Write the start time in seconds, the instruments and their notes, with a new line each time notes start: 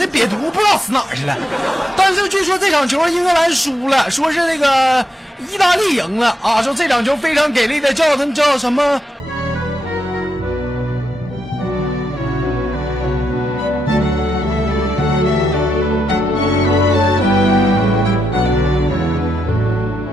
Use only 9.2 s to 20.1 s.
Already playing: violin section B5
9.28 double bass section E1, cello section E2, viola section G3 C#4, violin section C#5, oboe C#5
9.55 viola section D4, oboe B4, violin section B4
9.85 double bass section F#1, cello section F#2, viola section F#3 E4, violin section A#4 F#5, oboe A#4
10.14 violin section A#4, oboe A#4
10.42 double bass section B1, timpani B2, cello section B2, viola section F#3 D4, violin section B4 D5, oboe B4
10.66 timpani B2
10.74 timpani B2
10.82 timpani B2
10.90 timpani B2
10.97 timpani B2
11.02 timpani B2, viola section A3
11.13 timpani B2
11.21 timpani B2
11.29 timpani B2, cello section G3, viola section G3, flute section B4, violin section G5
11.36 timpani B2
11.44 timpani B2
11.52 timpani B2
11.59 double bass section B1, cello section F#3, viola section F#3 B3, french horn section B3 F#4, violin section D4 F#4 F#5, flute section B4, oboe D5
11.73 cello section D3, flute section F#4, violin section D5
12.16 double bass section A#1, cello section C#3, viola section F#3 C#4, french horn section C#4, flute section E4, violin section E4 F#4 C#5, oboe C#5
12.44 cello section B2, flute section D4, violin section B4
12.73 double bass section B1, cello section D3, viola section F#3 B3, french horn section B3, violin section D4 F#4 D5, flute section F#4, oboe B4
13.02 cello section C#3, flute section E4, violin section C#5
13.29 double bass section C#2, cello section B2, viola section F#3 B3, violin section D4 F#4 B4, flute section D4
13.58 cello section B3, flute section D5, violin section B5
13.86 double bass section D2, timpani D3, viola section F#3 A3, french horn section A3 F#4, cello section A3, violin section D4 F#4 A5, oboe A4, flute section D5
14.01 cello section F#3, flute section A4, violin section F#5
14.42 double bass section C#2, cello section E3, viola section G3 A3, violin section E4 A4 E5, french horn section G4, flute section G4
14.70 cello section D3, flute section F#4, violin section D5
14.97 double bass section D2, timpani D3, viola section F#3 A3, cello section F#3, violin section D4 A4 F#5, french horn section F#4, oboe A4, flute section A4
15.26 cello section E3, flute section G4, violin section E5
15.52 cello section D3, viola section F#3 A3, violin section D4 A4 D5, oboe F#4
15.56 flute section F#4
15.81 oboe B4
16.08 double bass section F#1, viola section F#3 A3, cello section F#3, french horn section A3 D4, violin section D4 A4 F#5, oboe A4, flute section A4
16.36 cello section C#4, flute section E5, violin section C#6
16.65 cello section B3, oboe F#4, flute section D5, violin section B5
16.93 cello section A3, flute section C#5, violin section A5
17.20 double bass section G1, viola section E3 B3, cello section G3, french horn section B3 E4, violin section E4 G4 G5, oboe B4, flute section B4
17.48 violin section F#4, oboe G4
17.75 double bass section A1, viola section C#3 A3, french horn section C#4 E4, violin section E4, oboe F#4
18.04 cello section G3, viola section G3, oboe E4, flute section B4, violin section G5
18.32 double bass section B1, viola section D3 F#3, cello section F#3, violin section B3 D4 F#5, french horn section D4 F#4, oboe D4, flute section B4
18.46 cello section D3, flute section F#4, violin section D5
18.89 double bass section E2, cello section C#3, viola section E3 G#3, violin section B3 D4 C#5, french horn section D4 G#4, flute section E4, oboe E4
19.18 cello section B2, flute section D4, violin section B4
19.47 double bass section A1, cello section A2, timpani A2, viola section F#3 A3, french horn section D4 F#4, violin section D4 A4, flute section D4, oboe F#4
20.06 double bass section A1, viola section E3 A3, french horn section C#4 E4, violin section C#4 E4